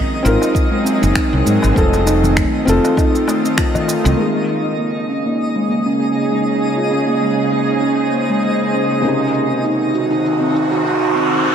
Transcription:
Already playing: F#3 C4 D#4 F4 G#4 A#4 D#5
0.23 G#1 C4 D#4 F4 A#4, cabasa
0.41 C4, darbuka tek, cabasa
0.55 kick, cabasa
0.71 G#3
0.85 C4, cabasa
1.02 F#1 D#4, cabasa
1.15 C4, finger snap, kick, cabasa
1.33 C2, darbuka ka
1.46 G#2 G#3, cabasa
1.62 G#1, darbuka ka, darbuka tek, cabasa
1.74 F1 D#3 A3 C4 F4 A4, kick, cabasa
1.93 F4, darbuka tek, cabasa
2.06 D#4, darbuka ka, cabasa
2.23 C4, darbuka dum, cabasa
2.36 A3, finger snap, kick, cabasa
2.65 F1 C4 F4 A4, cabasa
2.85 darbuka tek, cabasa
2.97 D#4, kick, darbuka ka, darbuka tek, cabasa
3.15 cabasa
3.27 A3, darbuka ka, darbuka tek, cabasa
3.44 C4, cabasa
3.57 F4, finger snap, kick, cabasa
3.75 darbuka ka, darbuka dum, cabasa
3.87 F4, darbuka tek, cabasa
4.04 C2 C4, darbuka ka, cabasa
4.17 C#3 G#3 A#3 D#4 G#4 D#5, cabasa
4.50 cabasa
4.67 cabasa
4.78 A#3, cabasa
5.09 C#4, cabasa
5.26 A#3, cabasa
5.41 cabasa
5.55 G#3
5.69 A#3, cabasa
5.86 C#4, cabasa
6.00 A#3, cabasa
6.31 G#3, cabasa
6.48 cabasa
6.61 C5, cabasa
6.77 F4
6.91 C#4, cabasa
7.07 A#3, cabasa
7.22 G#3, cabasa
7.52 A#3, cabasa
7.69 cabasa
7.82 C#4, cabasa
8.13 A#3, cabasa
8.29 G#3, cabasa
8.43 A#3, cabasa
8.73 C#4, cabasa
8.90 A#3, cabasa
9.01 C3 D#3 A#3 C4 D#4 F#4, riser, cabasa
9.05 G#4
9.34 cabasa
9.51 cabasa
9.64 D#4, cabasa
9.94 F#4, cabasa
10.11 D#4, cabasa
10.26 cabasa
10.41 C4
10.55 D#4, cabasa
10.71 F#4, cabasa
10.85 D#4, cabasa
11.15 C4, cabasa
11.34 cabasa
11.47 cabasa

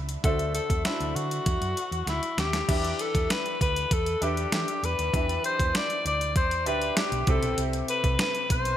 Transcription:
Already playing: C#2 D4 F#4 C5 E5
0.09 closed hi-hat
0.24 D2 D3 D4 F#4 A4 C5 E5, kick, closed hi-hat
0.39 closed hi-hat
0.55 A4, closed hi-hat
0.70 E2, kick, closed hi-hat
0.85 D4 E4 F#4 C5 E5, snare, closed hi-hat
1.00 D2, closed hi-hat
1.16 D3 F#4, closed hi-hat
1.31 closed hi-hat
1.46 E2, kick, closed hi-hat
1.61 F#2, closed hi-hat
1.77 closed hi-hat
1.91 E2, closed hi-hat
2.06 D2 E4, snare, closed hi-hat
2.23 closed hi-hat
2.37 D#2 G4, snare, closed hi-hat
2.53 snare, closed hi-hat
2.68 E2 E3 D4 G4 B4 E5, kick, closed hi-hat, crash
2.84 closed hi-hat
2.99 A4, closed hi-hat
3.15 E2, kick, closed hi-hat
3.30 B4, snare, closed hi-hat
3.46 closed hi-hat
3.61 D2 B4, kick, closed hi-hat
3.76 closed hi-hat
3.91 E2 A4, kick, closed hi-hat
4.06 closed hi-hat
4.21 E2 D4 G4 B4 E5, closed hi-hat
4.37 closed hi-hat
4.52 E3 G4, snare, closed hi-hat
4.68 closed hi-hat
4.83 E2 B4, closed hi-hat
4.99 D#2, closed hi-hat
5.13 E2 E3 D4 G4 E5 B5, kick, closed hi-hat
5.29 closed hi-hat
5.44 C5, closed hi-hat
5.60 E2, kick, closed hi-hat
5.75 D5, snare, closed hi-hat
5.90 closed hi-hat
6.05 D2 D5, closed hi-hat
6.21 closed hi-hat
6.36 E2 C5, kick, closed hi-hat
6.51 closed hi-hat
6.66 D2 D4 G4 B4 E5, closed hi-hat
6.82 closed hi-hat
6.97 G4, snare, closed hi-hat
7.12 B1, closed hi-hat
7.27 C2 C3 C4 E4 G4 A4 E5, kick, closed hi-hat
7.42 B1, closed hi-hat
7.58 C2, closed hi-hat
7.73 closed hi-hat
7.88 B4, closed hi-hat
8.04 C2, kick, closed hi-hat
8.19 B4, snare, closed hi-hat
8.35 closed hi-hat
8.50 B1 C5, kick, closed hi-hat
8.65 closed hi-hat

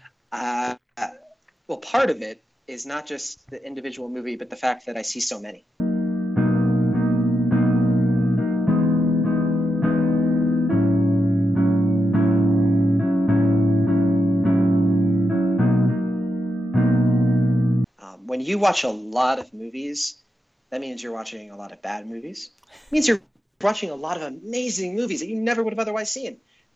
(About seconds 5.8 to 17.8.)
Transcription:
Already playing: F#3 A#3 D#4
6.36 B2 F#3 A#3 D#4
6.93 B2 F#3 A#3 D#4
7.51 B2 F#3 A#3 D#4
8.38 F#3 A#3 D#4
8.67 E3 G#3 B3 D#4
9.24 E3 G#3 B3 D#4
9.82 E3 G#3 B3 D#4
10.69 A2 F#3 C#4 E4
11.55 A2 F#3 C#4 E4
12.13 A2 F#3 C#4 E4
12.99 F#3 C#4 E4
13.28 A2 F#3 C#4 E4
13.86 A2 F#3 C#4 E4
14.44 A2 F#3 C#4 E4
15.30 F#3 C#4 E4
15.58 B2 F#3 A#3 D#4
15.88 F#3 A#3 D#4
16.74 B2 F#3 A#3 D#4

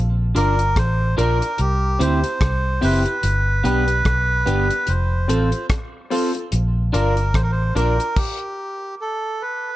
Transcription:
Already playing: A#1
0.35 G1 D4 F4 A#4 D5, closed hi-hat
0.59 closed hi-hat
0.76 A1 C5, kick, cross-stick, closed hi-hat
1.17 A#1 D4 F4 A#4 D5, closed hi-hat
1.42 muted clean electric guitar stroke, closed hi-hat
1.58 C2 G4, closed hi-hat
1.99 D2 C4 E4 G4 C5, closed hi-hat
2.24 E4 G4, closed hi-hat
2.41 C2, kick, cross-stick, closed hi-hat
2.81 F#1 C4 E4 G4 B4 C5, open hi-hat
3.06 E4 G4, muted clean electric guitar stroke, closed hi-hat
3.23 G1, closed hi-hat
3.63 B1 B3 D4 G4 B4, closed hi-hat
3.88 closed hi-hat
4.05 B1, kick, cross-stick, closed hi-hat
4.46 G1 B3 D4 G4 B4, closed hi-hat
4.70 muted clean electric guitar stroke, closed hi-hat
4.87 F1 C5, closed hi-hat
5.28 A1 C4 F4 A4 C5, closed hi-hat
5.52 F4 A4, closed hi-hat
5.70 kick, cross-stick, closed hi-hat
6.10 C4 F4 A4 C5, open hi-hat
6.35 F4 A4, muted clean electric guitar stroke, closed hi-hat
6.52 A#1, closed hi-hat
6.92 G1 D4 F4 A#4 D5, closed hi-hat
7.17 closed hi-hat
7.34 A1 C5, kick, cross-stick, closed hi-hat
7.44 A#4
7.52 C5
7.75 A#1 D4 F4 A#4 D5, closed hi-hat
7.99 muted clean electric guitar stroke, closed hi-hat
8.16 G4, kick, crash
9.01 A4
9.42 B4

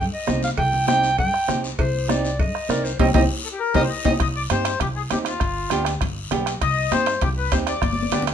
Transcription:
0.14 D#5
0.27 C2 C4 D#4 G4, bombo rim, high conga, low timbale, short guiro
0.43 F5, high conga, short guiro
0.57 C2 G5, bombo low, cowbell, long guiro
0.73 high conga, low conga
0.87 C4 D#4 G4 G5, bombo rim, high conga, short guiro
1.03 short guiro
1.18 G2 G5, bombo low, cowbell, high conga, long guiro
1.34 bombo rim
1.48 C2 C4 D#4 G4, bombo rim, high conga, low conga, low timbale, short guiro
1.64 short guiro
1.79 C2 C5, bombo low, cowbell, long guiro
1.95 high conga
2.08 C4 D#4 G4 D5, bombo rim, high conga, short guiro
2.25 short guiro
2.39 G2 D#5, bombo low, cowbell, high conga, long guiro
2.55 bombo rim
2.69 C2 C4 D#4 A#4 D5, bombo rim, high conga, low timbale, short guiro
2.85 C5, short guiro
2.99 C2 C4 D#4 G4 D#5, bombo low, high conga, high timbale, long guiro
3.14 C2 C4 D#4 G4 D#5, bombo low, high conga, high timbale, long guiro
3.45 A4
3.52 G4
3.60 A#4
3.74 C2 C4 D#4 G4 D#5, bombo low, high conga, high timbale, long guiro
3.82 C5
3.89 D#5
4.05 C2 C4 D#4 G4 D#5, bombo low, high conga, high timbale, long guiro
4.20 C2 D#5, bombo low, bombo rim, high timbale, long guiro
4.36 D5
4.50 G2 C4 D#4 G4 C5, bombo rim, high conga, high timbale, short guiro
4.65 bombo rim, high timbale, short guiro
4.80 C2 G4, bombo low, bombo rim, low conga, high timbale, long guiro
4.96 G#4
5.10 D#2 C4 D#4 G4, bombo rim, high conga, high timbale, low timbale, short guiro
5.25 F4, bombo rim, high timbale, short guiro
5.40 G1, bombo low, bombo rim, high timbale, long guiro
5.70 D2 B3 D4 G4, bombo rim, high conga, high timbale, short guiro
5.85 bombo rim, high timbale, short guiro
6.01 G1, bombo low, bombo rim, low conga, high timbale, long guiro
6.31 B1 B3 D4 G4, bombo rim, high conga, low conga, high timbale, low timbale, short guiro
6.46 bombo rim, high timbale, short guiro
6.61 C2 D#5, bombo low, bombo rim, high timbale, long guiro
6.92 G2 C4 D#4 G4 C5, bombo rim, high conga, high timbale, short guiro
7.06 bombo rim, high timbale, short guiro
7.21 C2 G4, bombo low, bombo rim, low conga, high timbale, long guiro
7.38 B4
7.52 D#2 C4 D#4 G4 C5, bombo low, bombo rim, high conga, high timbale, low timbale, short guiro
7.67 D5, bombo rim, high timbale, short guiro
7.82 G1, bombo low, bombo rim, high conga, high timbale, long guiro
7.93 high conga
8.03 high conga
8.12 D2 B3 D4 G4, bombo rim, high conga, high timbale, short guiro
8.22 low conga
8.27 bombo rim, high timbale, short guiro

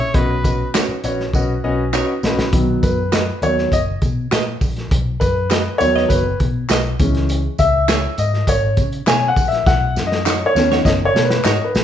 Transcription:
Already playing: C#5
0.00 A#1
0.14 B1 B2 C#4 F#4 B4 D#5, kick, closed hi-hat
0.44 C#4 F#4 B4 D#5, kick, closed hi-hat, tambourine
0.74 C#4 D#4 F#4 B4 C#5 D#5, snare, clap, closed hi-hat, tambourine
0.89 muted fingered electric bass stroke
1.04 A#1 C#4 F#4 B4 C#5 D#5, closed hi-hat, tambourine
1.20 snare
1.33 B1 C#4 F#4 B4 D#5 F#5, kick, tambourine
1.64 B1 C#4 F#4 B4 D#5 G#5
1.93 C#4 D#4 F#4 B4 C#5 D#5 A#5, clap, tambourine
2.23 A#1 C#4 F#4 B4 D#5 B5, snare, tambourine
2.37 A#1, snare
2.53 B1 D#3 F#3 B3, kick, closed hi-hat, tambourine
2.83 F#2 B4, kick, closed hi-hat, tambourine
3.12 F#4 B4 D#5, snare, clap, closed hi-hat, tambourine
3.42 D#2 D#3 F#3 B3 C#5, closed hi-hat, tambourine
3.58 snare
3.72 F#1 D#5, kick, closed hi-hat, tambourine
4.02 B2, kick, closed hi-hat, tambourine
4.32 A#2 F#4 B4 D#5, snare, clap, closed hi-hat, tambourine
4.61 A#1, kick, open hi-hat, tambourine
4.76 snare, closed hi-hat
4.91 B1, kick, closed hi-hat
5.20 F#2 B4, kick, closed hi-hat, tambourine
5.51 F#4 B4 D#5, snare, clap, closed hi-hat, tambourine
5.78 D#2 D#3 F#3 B3 C#5, closed hi-hat, tambourine
5.96 F#4 B4 D#5, snare
6.09 F#1 B4, kick, closed hi-hat, tambourine
6.40 B2, kick, closed hi-hat
6.70 B1 F#4 B4 D#5, snare, clap, closed hi-hat, tambourine
6.99 C#2 E3 G#3 C#4, kick, closed hi-hat, tambourine
7.14 snare, closed hi-hat
7.29 closed hi-hat, tambourine
7.58 C#2 E5, kick, closed hi-hat, tambourine
7.88 E4 G#4 C#5, snare, clap, closed hi-hat, tambourine
8.18 G#2 D#5, closed hi-hat, tambourine
8.34 snare
8.47 G#1 C#5, kick, closed hi-hat, tambourine
8.77 C#3, kick, closed hi-hat, tambourine
8.92 closed hi-hat
9.07 B2 E4 G#4 C#5 G#5, snare, clap, closed hi-hat, tambourine
9.28 F#5
9.36 A#1, kick, open hi-hat, tambourine
9.48 E5, closed hi-hat
9.53 snare
9.66 B1 F#5, kick, snare, tambourine
9.96 F#2, snare, tambourine
10.07 D#5
10.12 snare
10.26 D#4 F#4 C#5, snare, clap, tambourine
10.46 C#5
10.55 D#2 D#3 B3 C#4, snare, tambourine
10.72 D#4 F#4 C#5, snare
10.85 F#1 D#5, kick, snare, tambourine
11.05 C#5
11.15 B2, snare, tambourine
11.25 B4
11.30 snare
11.44 G#2 D#4 F#4 C#5 D#5, snare, clap, tambourine
11.64 B4
11.75 A#1, snare, tambourine

